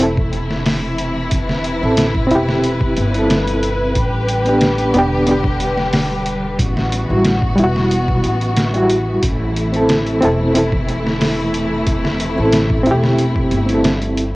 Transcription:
Already playing: upright bass E1, string section C3 E3 A3 E4
0.00 reed electric piano C4 E4 A4, closed hi-hat
0.17 kick
0.33 closed hi-hat
0.51 snare
0.66 snare, open hi-hat
0.98 closed hi-hat
1.31 string section B4, kick, closed hi-hat
1.49 snare
1.64 closed hi-hat
1.81 upright bass A1, reed electric piano C4 E4
1.85 reed electric piano A4
1.97 snare, closed hi-hat
2.15 kick
2.27 reed electric piano C4, closed hi-hat
2.31 upright bass E1, reed electric piano E4 G4
2.49 snare
2.64 closed hi-hat
2.81 kick
2.97 upright bass G1, closed hi-hat
3.11 reed electric piano C4, closed hi-hat
3.15 reed electric piano E4 A4
3.30 snare, closed hi-hat
3.47 closed hi-hat
3.63 closed hi-hat
3.95 upright bass A1, string section D3 G3 G4, kick, closed hi-hat
4.29 closed hi-hat
4.45 reed electric piano B3 D4, closed hi-hat
4.49 reed electric piano G4
4.61 snare, closed hi-hat
4.78 closed hi-hat
4.94 upright bass E1, reed electric piano B3 D4, closed hi-hat
4.99 reed electric piano G4
5.27 reed electric piano B3 D4, closed hi-hat
5.31 reed electric piano G4
5.44 kick
5.60 closed hi-hat
5.78 snare
5.93 snare, open hi-hat
6.26 closed hi-hat
6.59 upright bass A1, string section E3 B3 F#4, kick, closed hi-hat
6.77 snare
6.92 closed hi-hat
7.09 upright bass A1, reed electric piano G3 E4 F#4
7.24 snare, closed hi-hat
7.42 kick
7.55 upright bass E1, reed electric piano G3, closed hi-hat
7.60 reed electric piano E4
7.64 reed electric piano F#4
7.76 snare
7.91 closed hi-hat
8.08 upright bass B1, kick
8.24 upright bass A1, closed hi-hat
8.41 closed hi-hat
8.57 snare, closed hi-hat
8.73 reed electric piano G3 E4, closed hi-hat
8.78 reed electric piano F#4
8.90 closed hi-hat
9.23 upright bass A1, string section C3 A3 E4, kick, closed hi-hat
9.56 closed hi-hat
9.72 reed electric piano C4 E4, closed hi-hat
9.77 reed electric piano A4
9.89 snare, closed hi-hat
10.07 closed hi-hat
10.21 upright bass E1, reed electric piano C4 E4, closed hi-hat
10.25 reed electric piano A4
10.54 reed electric piano C4 E4 A4, closed hi-hat
10.72 kick
10.89 closed hi-hat
11.07 snare
11.21 snare, open hi-hat
11.54 closed hi-hat
11.87 kick, closed hi-hat
12.05 snare
12.20 closed hi-hat
12.36 upright bass A1, reed electric piano C4 E4
12.40 reed electric piano A4
12.53 snare, closed hi-hat
12.70 kick
12.83 upright bass E1, reed electric piano C4 E4, closed hi-hat
12.91 reed electric piano G4
13.04 snare
13.19 closed hi-hat
13.36 kick
13.51 upright bass G1, closed hi-hat
13.66 reed electric piano C4 E4, closed hi-hat
13.74 reed electric piano A4
13.84 snare, closed hi-hat
14.02 closed hi-hat
14.17 closed hi-hat

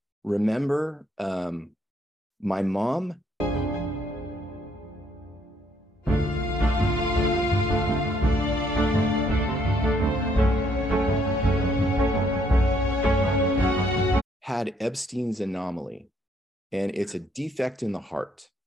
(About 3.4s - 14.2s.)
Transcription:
Already playing: trombone section C3 G#3, woodwind section G#3 C4 C5 F5, french horn section D4, viola section G#4, violin section C5 G#5
3.53 double bass section F1, cello section F2, viola section G#4, violin section B4 G5
3.72 cello section F2, viola section G#4, violin section C5 G#5
6.06 cello section D2, double bass section D2, timpani D3, woodwind section A3 D4 A4 F5, viola section A3 D4, violin section F4 F5, french horn section F4, taiko, sub drop
6.61 cello section D2, viola section A3 D4, taiko
6.79 cello section D2, double bass section D2, trombone section D3 A3, viola section G3 C4, taiko low-mid
6.97 cello section D2, viola section A3 D4
7.15 double bass section D2, cello section D2, viola section A3 D4, taiko
7.32 cello section D2, viola section G3 C4
7.51 double bass section D2, cello section D2, viola section A3 D4, taiko low-mid
7.69 cello section D2, viola section A3 D4, taiko
7.86 double bass section D2, cello section D2, trombone section D3 A3, viola section G3 C4
8.04 cello section D2, viola section A3 D4
8.22 double bass section D2, cello section D2, viola section A3 D4, violin section D4 D5, french horn section D4, taiko
8.76 cello section D2, viola section A3 D4, taiko
8.93 double bass section D2, cello section D2, trombone section D3 A3, viola section G3 C4, taiko low-mid
9.12 cello section D2, viola section A3 D4
9.29 cello section D2, double bass section D2, viola section A3 D4, violin section A3 A4, french horn section A3, taiko
9.46 cello section D2, viola section G3 C4
9.65 double bass section D2, cello section D2, viola section A3 D4, taiko low-mid
9.82 cello section D2, viola section A3 D4, taiko
10.00 cello section D2, double bass section D2, trombone section D3 A3, viola section G3 C4, violin section C4 C5, french horn section C4
10.18 cello section D2, viola section A3 D4
10.36 double bass section F#1, cello section F#2, woodwind section A3 C#4 A4 F#5, viola section A3 C#4, violin section C#4 C#5, french horn section C#4, taiko
10.90 cello section F#2, viola section A3 C#4, taiko
11.07 double bass section F#1, cello section F#2, trombone section C#3 A3, viola section G#3 B3, taiko low-mid
11.25 cello section F#2, viola section A3 C#4
11.42 double bass section F#1, cello section F#2, viola section A3 C#4, taiko
11.61 cello section F#2, viola section G#3 B3
11.79 double bass section F#1, cello section F#2, viola section A3 C#4, taiko low-mid
11.96 cello section F#2, viola section A3 C#4, taiko
12.14 double bass section F#1, cello section F#2, trombone section C#3 A3, viola section G#3 B3
12.32 cello section F#2, viola section A3 C#4
12.49 double bass section F#1, cello section F#2, viola section A3 C#4, violin section C#4 C#5, french horn section C#4, taiko
13.03 cello section F#2, viola section A3 C#4, taiko
13.22 double bass section F#1, cello section F#2, trombone section C#3 A3, viola section G#3 B3, taiko low-mid
13.40 cello section F#2, viola section A3 C#4
13.58 double bass section F#1, cello section F#2, viola section A3 C#4, french horn section F#4, violin section F#4 F#5, taiko
13.76 cello section F#2, viola section G#3 B3
13.94 double bass section F#1, cello section F#2, viola section A3 C#4, taiko low-mid
14.12 cello section F#2, viola section A3 C#4, taiko

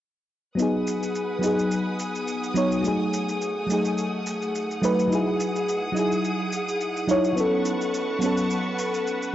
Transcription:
0.55 fm electric piano F#3 B3, string section B4 F#5 G#5 D#6, shaker
0.60 fm electric piano D#4 G#4
0.87 shaker
1.03 shaker
1.15 shaker
1.39 fm electric piano F#3 B3
1.43 fm electric piano D#4 G#4, shaker
1.59 shaker
1.71 shaker
2.00 shaker
2.15 shaker
2.28 shaker
2.44 shaker
2.54 fm electric piano F#3 B3 D#4 C#5, shaker
2.72 shaker
2.81 fm electric piano F#3 A3
2.85 string section A3, fm electric piano D#4 G#4, shaker
3.13 shaker
3.29 shaker
3.42 shaker
3.66 fm electric piano F#3 A3, shaker
3.71 fm electric piano D#4 G#4
3.85 shaker
3.98 shaker
4.27 shaker
4.42 shaker
4.55 shaker
4.71 shaker
4.82 fm electric piano F#3 A3 D#4 B4, shaker
4.99 shaker
5.08 fm electric piano F#3 D#4, string section G#4 D#6
5.12 fm electric piano E4 G#4, shaker
5.40 shaker
5.56 shaker
5.69 shaker
5.92 fm electric piano F#3 D#4
5.97 fm electric piano E4 G#4, shaker
6.12 shaker
6.25 shaker
6.53 shaker
6.69 shaker
6.81 shaker
6.97 shaker
7.07 fm electric piano F#3 D#4 E4 C#5, shaker
7.24 shaker
7.33 fm electric piano F#3 B3
7.38 fm electric piano C#4 A4, string section B4 A5 C#6, shaker
7.65 shaker
7.81 shaker
7.94 shaker
8.19 fm electric piano F#3 B3, shaker
8.23 fm electric piano C#4 A4
8.37 shaker
8.50 shaker
8.79 shaker
8.94 shaker
9.07 shaker
9.22 shaker

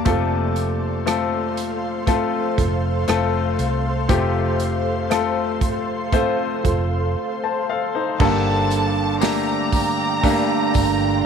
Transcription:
0.05 fingered electric bass F1, grand piano C3 A3 C4 F4 A4, nylon-string guitar F3 C4 F4, ambient pad A4 C5 F5 C6, kick, closed hi-hat
0.09 nylon-string guitar A4
0.56 closed hi-hat
1.06 grand piano A3 C4 F4 A4, cross-stick, closed hi-hat
1.57 closed hi-hat
2.07 nylon-string guitar F3 C4 F4 A4, grand piano A3 C4 F4 A4, kick, closed hi-hat
2.57 fingered electric bass F1, nylon-string guitar C4 F4 A4, kick, closed hi-hat
3.08 fingered electric bass F1, grand piano A3 C4 F4 A4, cross-stick, closed hi-hat
3.59 fingered electric bass C2, closed hi-hat
4.08 fingered electric bass F1, grand piano C3 A3 C4 F4 G4, nylon-string guitar F3 C4 F4, kick, closed hi-hat
4.12 nylon-string guitar A4
4.60 closed hi-hat
5.10 grand piano A3 C4 F4 A4, cross-stick, closed hi-hat
5.61 kick, closed hi-hat
6.12 nylon-string guitar F3 C4 F4 A4, grand piano A3 C4 F4 C5, kick, closed hi-hat
6.64 fingered electric bass F1, nylon-string guitar C4 F4 A4, kick, closed hi-hat
7.44 grand piano C5 A5
7.70 grand piano A4 F5
7.95 grand piano D#4 C5
8.18 fingered electric bass G1, nylon-string guitar G2 D3 G3 A#3 D4, grand piano G2 D3 A#3 D4 G4 A4, ambient pad D5 G5 D6, violin section A5, kick, crash, tambourine
8.70 hi-hat pedal, open hi-hat, tambourine
9.21 grand piano A3 A#3 D4 G4, violin section A#5, snare, hi-hat pedal, open hi-hat, tambourine
9.72 kick, hi-hat pedal, open hi-hat, tambourine
10.23 nylon-string guitar G2 D3 G3 A#3 D4, grand piano A3 D4 G4, ambient pad C6, kick, hi-hat pedal, open hi-hat, tambourine
10.30 grand piano A#3
10.74 fingered electric bass G1, kick, hi-hat pedal, open hi-hat, tambourine

